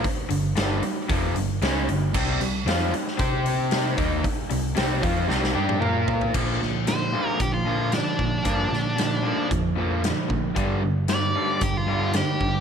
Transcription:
0.04 muted overdriven electric guitar stroke, muted distorted electric guitar stroke, muted picked electric bass stroke, kick, open hi-hat
0.29 G1 G2 D3, open hi-hat
0.56 G1 G2 D3 G3, snare, open hi-hat
0.83 muted overdriven electric guitar stroke, muted picked electric bass stroke, muted distorted electric guitar stroke, open hi-hat
1.09 F1 F2 C3 F3, kick, open hi-hat
1.36 G1 G2 D3, open hi-hat
1.62 C#2 C#3 G#3 C#4, snare, open hi-hat
1.88 G1 G2 D3, open hi-hat
2.14 C2 C3 G3 C4, kick, crash
2.40 C2 C3 G3, open hi-hat
2.66 F2 F3 C4 F4, snare, open hi-hat
2.92 muted overdriven electric guitar stroke, muted picked electric bass stroke, muted distorted electric guitar stroke, open hi-hat
3.08 snare
3.18 C3 C4 G4 C5, kick, open hi-hat
3.46 open hi-hat
3.71 snare, open hi-hat
3.96 D#2 D#3 A#3 D#4, kick, open hi-hat
4.24 muted picked electric bass stroke, muted overdriven electric guitar stroke, muted distorted electric guitar stroke, kick, open hi-hat
4.50 C2 C3 G3, open hi-hat
4.75 C2 C3 G3 C4, snare, open hi-hat
5.01 F2 F3 C4 F4, kick, open hi-hat
5.28 C2 C3 G3 C4, snare
5.44 snare
5.54 G2 G3 D4 G4
5.69 high tom
5.80 A#2 A#3 F4 A#4, mid tom
6.08 floor tom
6.21 floor tom
6.33 A#2 D3 F3 A#3, kick, crash
6.61 A#2 D3 F3, snare
6.87 A#2 D3 F3 C5, snare, closed hi-hat
7.13 A#2 D3 F3 A#3
7.27 A#4
7.40 A#2 D3 F3 G4, kick, closed hi-hat
7.54 F4
7.65 A#2 D3 F3 A#3
7.92 A#2 D3 F3 D4, snare, closed hi-hat
8.19 A#2 D3 F3, kick
8.44 G2 A#2 D3 F3 A#3, kick, closed hi-hat
8.70 A#2 D3 F3, snare
8.96 A#2 D3 F3, snare, closed hi-hat
9.23 A#2 D3 F3 A#3
9.48 F2 A#2 D3 F3, kick, closed hi-hat
9.76 A#2 D3 F3 A#3
10.02 A#2 D3 F3, snare, closed hi-hat
10.28 A#2 D3 F3, kick
10.55 G2 D3 G3, kick, closed hi-hat
10.83 G2 D3
11.08 G2 D3 D5, snare, closed hi-hat
11.36 G2 D3 G3
11.61 G2 D3 G4, kick, closed hi-hat
11.77 F4
11.87 G2 D3 G3
12.13 G2 D3 G4, snare, closed hi-hat
12.40 G2 D3, kick

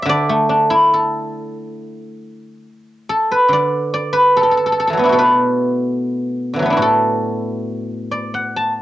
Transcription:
Already playing: F#5
0.02 D3 E5
0.09 D5
0.29 A3
0.49 D4
0.70 E4
0.94 A4
3.09 A4
3.31 B4
3.48 D3
3.53 D5
3.94 D5
4.13 B4
4.37 A4
4.43 A4
4.51 A4
4.57 A4
4.66 A4
4.72 A4
4.80 A4
4.87 E3 A4
4.93 F#3
4.97 A3 B3
5.04 D4 E4
5.09 B2 F#4 A4
5.19 B4
6.54 D3 E3
6.59 F#3 A3
6.66 B3
6.70 D4 E4
6.77 A2 F#4
6.82 A4
8.11 D5
8.34 F#5
8.56 A5

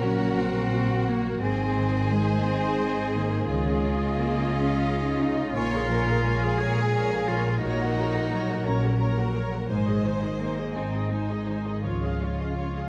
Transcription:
Already playing: A#1 A#2 C#3 A#3 F#4 A#4 F#5
0.03 F#3 C#4
0.38 C4 F#4
1.08 A#3
1.42 G#1 G#2 C4 G#4 C5 D#5
1.76 D#3
2.11 G#3
2.46 C4 D#4
2.80 C4
3.15 D#3 A#3
3.49 C#2 C#3 G#3 F4 D#5 F5
3.84 C#4
4.18 G#3 A#3
4.53 C#4 F4
4.86 D#4
5.20 C#4 D#4
5.53 A#1 A#2 F4 A#4 C#5 G#5
5.73 G#4 A#4 F5
5.89 F3 A#4 C#5 G#5
6.07 G#4 A#4 F5
6.23 G#3 G#4 A#4 C#5 G#5
6.42 G#4 A#4 F5
6.58 A#1 A#2 F4 G#4 A#4 C#5 G#5
6.77 G#4 A#4 F5
6.93 C#4 A#4 C#5 G#5
7.11 G#4 A#4 F5
7.27 F3 F4 A#4 C#5 G#5
7.47 G#4 A#4 F5
7.61 A#1 A#2 D#4 F#4 A#4 C#5 A#5
7.81 F#4 A#4 F#5
7.96 A#3 A#4 C#5 A#5
8.14 F#4 A#4 F#5
8.31 F#3 A#4 C#5 A#5
8.49 F#4 A#4 F#5
8.64 A#1 A#2 C#4 F#4 A#4 C#5 A#5
8.82 F#4 A#4 F#5
8.99 C#4 A#4 C#5 A#5
9.17 F#4 A#4 F#5
9.34 A#3 A#4 C#5 A#5
9.52 F#4 A#4 F#5
9.69 G#1 G#2 G#3 D#4 C5 G#5
9.86 G#4 D#5
10.04 D#3 D#4 C5 G#5
10.22 G#4 D#5
10.39 G#3 A#3 D#4 C5 G#5
10.57 G#4 D#5
10.74 G#1 G#2 C4 D#4 C5 G#5
10.93 G#4 D#5
11.10 G#3 C4 D#4 C5 G#5
11.29 G#4 D#5
11.47 D#3 D#4 C5 G#5
11.65 G#4 D#5
11.83 C#2 C#3 F3 F4 C#5 F5
12.02 G#4 D#5 F5
12.19 G#3 F4 C#5 F5
12.37 G#4 D#5 F5
12.56 C#4 F4 C#5 F5
12.75 G#4 D#5 F5

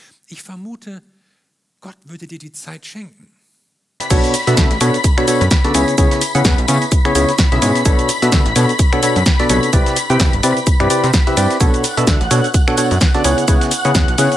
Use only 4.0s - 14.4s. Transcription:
4.00 snare, closed hi-hat, shaker
4.10 B1 B2 B3 D4 F#4 A4 C#5 B5 B6, kick, closed hi-hat, crash, tambourine, shaker
4.24 closed hi-hat, tambourine, shaker
4.34 open hi-hat, tambourine, shaker
4.47 B2 B3 D4 F#4 A4 E5, closed hi-hat, tambourine, shaker
4.57 D2, kick, snare, closed hi-hat, tambourine, shaker
4.71 A1, snare, closed hi-hat, tambourine
4.80 B2 B3 D4 F#4 A4 C#5, snare, open hi-hat, tambourine, shaker
4.94 closed hi-hat, tambourine, shaker
5.04 kick, closed hi-hat, tambourine, shaker
5.18 B2 B3 D4 F#4 A4 C#5, finger snap, closed hi-hat, tambourine
5.28 B2 B3 D4 F#4 A4 C#5, open hi-hat, tambourine, shaker
5.41 F#2, closed hi-hat, tambourine, shaker
5.51 kick, snare, closed hi-hat, tambourine, shaker
5.64 C#3 B3 D4 F#4 A4 D5, snare, closed hi-hat, tambourine
5.74 C#2 C#3 B3 C#4 E4 G#4 C#5, open hi-hat, tambourine, shaker
5.88 closed hi-hat, tambourine, shaker
5.98 C#2 C#3 B3 C#4 E4 G#4 C#5, kick, closed hi-hat, tambourine, shaker
6.11 snare, closed hi-hat, tambourine, shaker
6.21 open hi-hat, tambourine, shaker
6.34 C#3 B3 C#4 E4 G#4 F#5, closed hi-hat, tambourine, shaker
6.45 E2, kick, snare, closed hi-hat, tambourine, shaker
6.58 B1, closed hi-hat, tambourine
6.68 C#3 B3 C#4 E4 G#4 C#5, open hi-hat, tambourine, shaker
6.82 closed hi-hat, tambourine, shaker
6.92 kick, closed hi-hat, shaker
7.05 C#3 B3 C#4 E4 G#4 C#5, finger snap, closed hi-hat, tambourine
7.15 C#2 C#3 B3 C#4 E4 G#4 C#5, open hi-hat, tambourine, shaker
7.29 snare, closed hi-hat, tambourine, shaker
7.38 kick, snare, closed hi-hat, tambourine, shaker
7.52 B1 C#3 B3 C#4 E4 G#4 E5, snare, closed hi-hat, tambourine
7.62 G#2 B2 B3 C#4 E4 G#4 C#5, open hi-hat, tambourine, shaker
7.75 snare, closed hi-hat, tambourine, shaker
7.85 B1 B2 B3 D4 F#4 A4 C#5, kick, closed hi-hat, tambourine, shaker
7.98 closed hi-hat, tambourine, shaker
8.09 open hi-hat, tambourine, shaker
8.22 B2 B3 D4 F#4 A4 E5, closed hi-hat, tambourine, shaker
8.32 D2, kick, snare, closed hi-hat, tambourine, shaker
8.46 A1, snare, closed hi-hat
8.56 B2 B3 D4 F#4 A4 C#5, snare, open hi-hat, tambourine, shaker
8.69 closed hi-hat, tambourine, shaker
8.79 kick, closed hi-hat, tambourine, shaker
8.93 B2 B3 D4 F#4 A4 C#5, finger snap, closed hi-hat, tambourine
9.03 B2 B3 D4 F#4 A4 C#5, open hi-hat, tambourine, shaker
9.15 F#2, closed hi-hat, tambourine, shaker
9.26 kick, snare, closed hi-hat, shaker
9.39 B2 B3 D4 F#4 A4 D5, snare, closed hi-hat, tambourine
9.49 B1 C3 B3 D4 F#4 A4 C#5, open hi-hat, tambourine, shaker
9.63 closed hi-hat, tambourine, shaker
9.73 C2 C3 C4 E4 G4 B4 D5, kick, closed hi-hat, tambourine, shaker
9.86 snare, closed hi-hat, tambourine, shaker
9.96 open hi-hat, tambourine, shaker
10.09 C3 C4 E4 G4 B4 G5, closed hi-hat, tambourine, shaker
10.20 E2, kick, snare, closed hi-hat, tambourine, shaker
10.33 G1, closed hi-hat, tambourine
10.43 C3 C4 E4 G4 B4 D5, open hi-hat, tambourine, shaker
10.57 closed hi-hat, tambourine, shaker
10.67 kick, closed hi-hat, tambourine, shaker
10.80 G2 C3 C4 E4 G4 B4 D5, finger snap, closed hi-hat, tambourine
10.90 C3 C4 E4 G4 B4 D5, open hi-hat, tambourine, shaker
11.04 C3, snare, closed hi-hat, tambourine, shaker
11.14 kick, snare, closed hi-hat, tambourine, shaker
11.27 C3 C4 E4 G4 B4 E5, snare, closed hi-hat, tambourine
11.37 G2 C4 E4 G4 B4 D5, open hi-hat, tambourine, shaker
11.50 snare, closed hi-hat, tambourine, shaker
11.60 B1 B2 B3 D4 F#4 A4 C#5 F#5 F#6, kick, closed hi-hat, tambourine, shaker
11.73 closed hi-hat, tambourine, shaker
11.84 open hi-hat, tambourine, shaker
11.97 B2 B3 D4 F#4 A4 E5, closed hi-hat, tambourine, shaker
12.07 D2, kick, snare, closed hi-hat, tambourine, shaker
12.21 A1, snare, closed hi-hat, tambourine
12.31 B2 B3 D4 F#4 A4 C#5, snare, open hi-hat, tambourine, shaker
12.44 closed hi-hat, tambourine, shaker
12.54 kick, closed hi-hat, tambourine, shaker
12.68 B2 B3 D4 F#4 A4 C#5, finger snap, closed hi-hat, tambourine
12.77 B2 B3 D4 F#4 A4 C#5, open hi-hat, tambourine, shaker
12.91 F#2, closed hi-hat, tambourine, shaker
13.01 kick, snare, closed hi-hat, tambourine, shaker
13.14 C#3 B3 D4 F#4 A4 D5, snare, closed hi-hat, tambourine
13.24 C#2 C#3 B3 C#4 E4 G#4 C#5, open hi-hat, tambourine, shaker
13.38 closed hi-hat, tambourine, shaker
13.48 C#2 C#3 B3 C#4 E4 G#4 C#5, kick, closed hi-hat, tambourine, shaker
13.61 snare, closed hi-hat, tambourine, shaker
13.71 open hi-hat, tambourine, shaker
13.84 C#3 B3 C#4 E4 G#4 F#5, closed hi-hat, tambourine, shaker
13.94 E2, kick, snare, closed hi-hat, tambourine, shaker
14.08 B1, closed hi-hat, tambourine
14.18 C#3 B3 C#4 E4 G#4 C#5, open hi-hat, tambourine, shaker
14.31 closed hi-hat, tambourine, shaker

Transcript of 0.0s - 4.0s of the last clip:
Ich vermute, Gott würde dir die Zeit schenken.